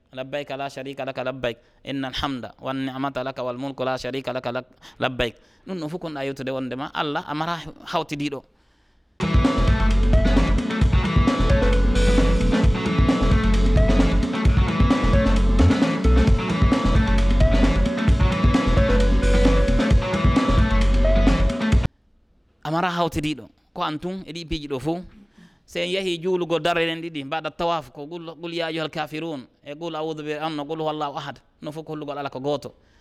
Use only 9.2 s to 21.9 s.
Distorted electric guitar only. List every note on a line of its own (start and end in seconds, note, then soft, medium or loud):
9.22 9.67 E3 medium
9.68 9.78 A3 loud
9.80 9.85 A3 loud
10.25 10.35 B3 loud
10.36 10.47 E3 medium
10.71 10.76 A3 loud
10.93 11.03 F#3 medium
11.04 11.48 E3 medium
11.49 11.60 A3 loud
11.62 11.67 A3 loud
12.07 12.17 B3 loud
12.18 12.28 E3 medium
12.52 12.58 A3 loud
12.75 12.85 F#3 medium
12.86 13.30 E3 medium
13.31 13.42 A3 loud
13.43 13.49 A3 loud
13.89 13.99 B3 loud
13.99 14.10 E3 medium
14.34 14.40 A3 loud
14.57 14.67 F#3 medium
14.68 15.12 E3 medium
15.13 15.24 A3 loud
15.25 15.31 A3 loud
15.71 15.81 B3 loud
15.81 15.92 E3 medium
16.16 16.22 A3 loud
16.39 16.49 F#3 medium
16.50 16.94 E3 medium
16.95 17.06 A3 loud
17.07 17.13 A3 loud
17.53 17.63 B3 loud
17.63 17.74 E3 medium
17.98 18.04 A3 loud
18.20 18.30 F#3 medium
18.31 18.76 E3 medium
18.77 18.87 A3 loud
18.89 18.94 A3 loud
19.34 19.44 B3 loud
19.45 19.56 E3 medium
19.80 19.85 A3 loud
20.02 20.12 F#3 medium
20.13 20.58 E3 medium
20.58 20.69 A3 loud
20.71 20.76 A3 loud
21.16 21.26 B3 loud
21.27 21.37 E3 medium
21.61 21.67 A3 loud